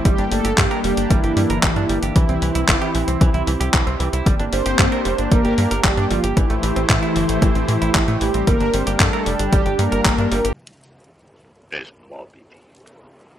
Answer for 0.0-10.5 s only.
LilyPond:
<<
  \new Staff \with { instrumentName = "Analog polysynth" } { \time 4/4 \key g \dorian \tempo 4 = 114 <g g'>8 <a a'>8 <g g'>8 <g g'>8 <e e'>2 | <e e'>2. r4 | r8 <c' c''>4. <bes bes'>4 <g g'>8 <f f'>8 | <e e'>2.~ <e e'>8 <g g'>8 |
<bes bes'>8 <c' c''>16 <bes bes'>16 <a a'>8. <g g'>8. <bes bes'>4. | }
  \new Staff \with { instrumentName = "Analog synth pad" } { \time 4/4 \key g \dorian << { r1 | g'1~ | g'1 | <a c''>1 |
r1 | } \\ { <bes d' g'>1 | <c' e'>1 | <bes d'>1 | e'1 |
<g d'>1 | } >> }
  \new Staff \with { instrumentName = "Clean electric guitar" } { \clef bass \time 4/4 \key g \dorian g16 d'16 g16 g'16 g16 bes'16 g16 d'16 g16 g'16 g16 bes'16 g16 d'16 g16 g'16 | e16 c'16 e16 e'16 e16 g'16 e16 c'16 e16 e'16 e16 g'16 e16 c'16 e16 e'16 | g16 d'16 g16 g'16 g16 bes'16 g16 d'16 g16 g'16 g16 bes'16 g16 d'16 g16 g'16 | e16 a16 e16 c'16 e16 e'16 e16 a16 e16 c'16 e16 e'16 e16 a16 e16 c'16 |
g16 d'16 g16 g'16 g16 bes'16 g16 d'16 g16 g'16 g16 bes'16 g16 d'16 g16 g'16 | }
  \new Staff \with { instrumentName = "Analog synth bass" } { \clef bass \time 4/4 \key g \dorian g,,16 g,,16 g,,16 g,,16 g,16 r16 f,,16 g,,16 g,,16 g,,16 g,16 g,,16 g,,16 g,16 g,,16 g,,16 | c,16 c,16 c,16 c,16 g,,16 r16 bes,,16 c,16 c,16 c,16 c,16 c,16 c,16 c,16 c,16 c,16 | g,,16 g,,16 g,,16 g,,16 g,16 r16 f,,16 g,,16 g,,16 g,,16 g,16 g,,16 g,,16 g,16 g,,16 g,,16 | a,,16 a,,16 a,,16 a,,16 a,16 r16 g,,16 a,,16 a,,16 a,,16 a,16 a,,16 a,,16 a,16 a,,16 a,,16 |
g,,16 g,,16 g,,16 g,,16 g,16 r16 f,,16 g,,16 g,,16 g,,16 g,16 g,,16 g,,16 g,16 g,,16 g,,16 | }
  \new DrumStaff \with { instrumentName = "Drums" } \drummode { \time 4/4 <hh bd>16 hh16 hho16 hh16 <hc hh bd>16 hh16 hho16 hh16 <hh bd>16 hh16 hho16 hh16 <hc hh bd>16 hh16 hho16 hh16 | <hh bd>16 hh16 hho16 hh16 <hc hh bd>16 hh16 hho16 hh16 <hh bd>16 hh16 hho16 hh16 <hc hh bd>16 hh16 hho16 hh16 | <hh bd>16 hh16 hho16 hh16 <hc hh bd>16 hh16 hho16 hh16 <hh bd>16 hh16 hho16 hh16 <hc hh bd>16 hh16 hho16 hh16 | <hh bd>16 hh16 hho16 hh16 <hc hh bd>16 hh16 hho16 hh16 <hh bd>16 hh16 hho16 hh16 <hc hh bd>16 hh16 hho16 hh16 |
<hh bd>16 hh16 hho16 hh16 <hc hh bd>16 hh16 hho16 hh16 <hh bd>16 hh16 hho16 hh16 <hc hh bd>16 hh16 hho16 hh16 | }
>>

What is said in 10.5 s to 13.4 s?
Es Moby Dick.